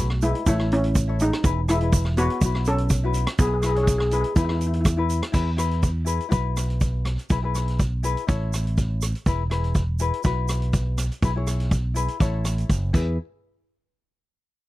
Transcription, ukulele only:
0.22 0.45 E4 medium
0.22 0.46 G#4 medium
0.22 0.47 B4 medium
0.46 0.95 E4 medium
0.46 0.96 A4 medium
0.46 0.96 C#5 loud
1.07 1.30 E4 medium
1.07 1.30 A4 medium
1.07 1.31 C#5 medium
1.43 1.59 E4 medium
1.43 1.59 G#4 medium
1.43 1.60 B4 medium
1.68 1.76 E4 medium
1.68 1.76 G#4 medium
1.68 1.77 B4 medium
1.81 2.03 E4 medium
1.81 2.03 G#4 medium
1.81 2.04 B4 medium
2.17 2.41 E4 medium
2.17 2.42 G#4 medium
2.17 2.42 B4 medium
2.44 2.92 E4 medium
2.44 2.92 F#4 medium
2.44 2.92 B4 medium
3.03 3.25 E4 medium
3.03 3.26 F#4 medium
3.03 3.26 B4 medium
3.39 3.55 E4 medium
3.39 3.55 G#4 medium
3.39 3.55 B4 medium
3.63 3.71 E4 medium
3.63 3.72 G#4 medium
3.63 3.72 B4 medium
3.76 3.98 E4 medium
3.76 3.98 G#4 medium
3.76 3.99 C#5 medium
4.11 4.34 E4 medium
4.11 4.35 G#4 medium
4.11 4.36 B4 medium
4.35 4.85 E4 medium
4.35 4.85 G#4 medium
4.35 4.86 B4 medium
4.97 5.20 E4 medium
4.97 5.20 G#4 medium
4.97 5.20 B4 medium
5.32 5.49 E4 medium
5.32 5.49 G#4 medium
5.32 5.50 B4 medium
5.57 5.88 E4 medium
5.57 5.88 G#4 medium
5.57 5.88 B4 loud
6.05 6.28 E4 medium
6.05 6.28 G#4 medium
6.05 6.29 B4 medium
6.29 7.09 E4 medium
6.29 7.10 F#4 medium
6.29 7.10 B4 loud
7.30 7.38 E4 medium
7.30 7.38 G#4 medium
7.30 7.39 B4 loud
7.42 7.79 E4 medium
7.42 7.79 G#4 medium
7.42 7.80 B4 medium
8.03 8.26 E4 medium
8.03 8.27 G#4 medium
8.03 8.28 B4 medium
8.27 9.07 E4 medium
8.27 9.07 A4 medium
8.27 9.07 C#5 loud
9.26 9.42 E4 loud
9.26 9.42 G#4 medium
9.26 9.42 B4 loud
9.50 9.80 E4 medium
9.50 9.81 G#4 medium
9.50 9.81 B4 medium
9.99 10.22 E4 medium
9.99 10.23 G#4 medium
9.99 10.24 B4 loud
10.24 11.03 E4 medium
10.24 11.03 F#4 medium
10.24 11.04 B4 loud
11.22 11.30 E4 medium
11.22 11.31 G#4 medium
11.22 11.31 B4 loud
11.36 11.72 E4 medium
11.36 11.72 G#4 medium
11.36 11.72 C#5 medium
11.94 12.19 E4 medium
11.94 12.19 G#4 medium
11.94 12.21 B4 loud
12.20 12.92 E4 loud
12.20 12.94 A4 medium
12.20 12.93 C#5 loud
12.93 13.17 E4 medium
12.93 13.17 G#4 medium
12.93 13.17 B4 medium

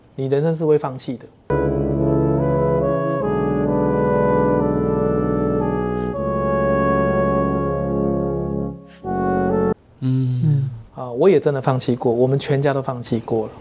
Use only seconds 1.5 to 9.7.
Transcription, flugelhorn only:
1.50 1.68 B4 medium
1.96 2.41 A4 soft
2.39 2.80 B4 medium
2.81 3.24 C#5 medium
3.22 3.66 G#4 medium
3.67 4.62 B4 medium
4.61 5.62 A4 medium
5.61 6.14 G#4 medium
6.14 8.55 C#5 medium
9.06 9.52 F#4 medium
9.50 9.73 A4 medium

